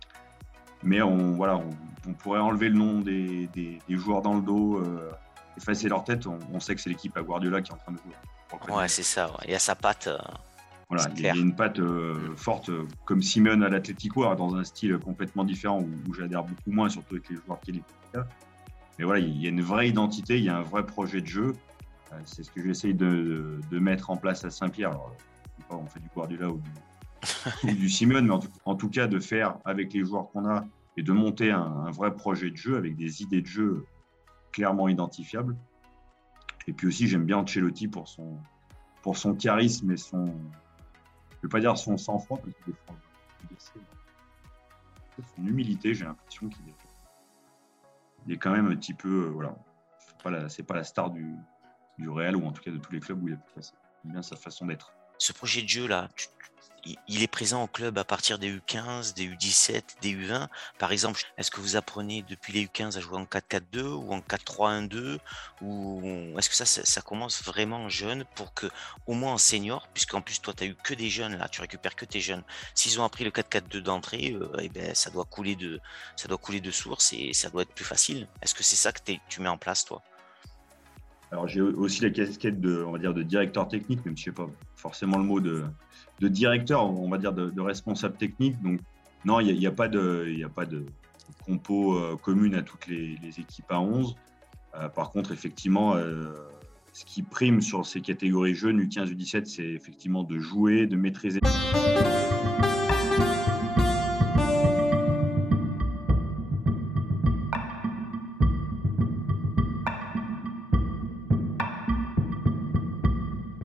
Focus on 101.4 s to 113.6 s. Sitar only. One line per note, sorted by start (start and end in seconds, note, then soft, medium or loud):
101.44 101.73 C4 medium
101.74 101.96 D4 medium
101.96 102.02 G4 medium
102.04 102.57 F4 medium
102.63 102.90 G4 medium
102.91 103.10 G4 medium
103.11 103.18 G4 medium
103.20 103.77 F4 medium
103.79 104.37 F4 medium
104.38 105.78 D4 medium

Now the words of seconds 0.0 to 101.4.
Mais on, voilà, on, pourrait enlever le nom des, joueurs dans le dos effacer leur tête, on, sait que c'est l'équipe à Guardiola qui est en train de jouer. Ouais, c'est ça. Il y a sa patte. Euh, voilà, il y a une patte euh, forte, euh, comme Simone à l'Atletico, dans un style complètement différent où, j'adhère beaucoup moins, surtout avec les joueurs qu'il est. Mais voilà, il y a une vraie identité, il y a un vrai projet de jeu. c'est ce que j'essaye de, de, mettre en place à Saint-Pierre. Alors, on fait du Guardiola ou du, du Simone, mais en tout, cas de faire avec les joueurs qu'on a et de monter un, un, vrai projet de jeu avec des idées de jeu clairement identifiable. Et puis aussi, j'aime bien Ancelotti pour son, pour son charisme et son, je ne vais pas dire son sang-froid, parce que son humilité, j'ai l'impression qu'il est, quand même un petit peu, euh, voilà, c'est pas la, c'est pas la star du, du Real ou en tout cas de tous les clubs où il a pu passer. Bien sa façon d'être. Ce projet de jeu là, tu, il est présent au club à partir des U15, des U17, des U20. Par exemple, est-ce que vous apprenez depuis les U15 à jouer en 4-4-2 ou en 4-3-1-2 ou est-ce que ça, ça, commence vraiment jeune pour que, au moins en senior, puisqu'en plus toi tu as eu que des jeunes là, tu récupères que tes jeunes. S'ils ont appris le 4-4-2 d'entrée, euh, eh ben, ça doit couler de, ça doit couler de source et ça doit être plus facile. Est-ce que c'est ça que tu mets en place toi? Alors j'ai aussi la casquette de, on va dire, de directeur technique, même si je sais pas forcément le mot de, directeur, on va dire de, responsable technique. Donc non, il n'y a, pas de, il a pas de compo euh, commune à toutes les, équipes à 11. Euh, par contre, effectivement, euh, ce qui prime sur ces catégories jeunes, U15, U17, c'est effectivement de jouer, de maîtriser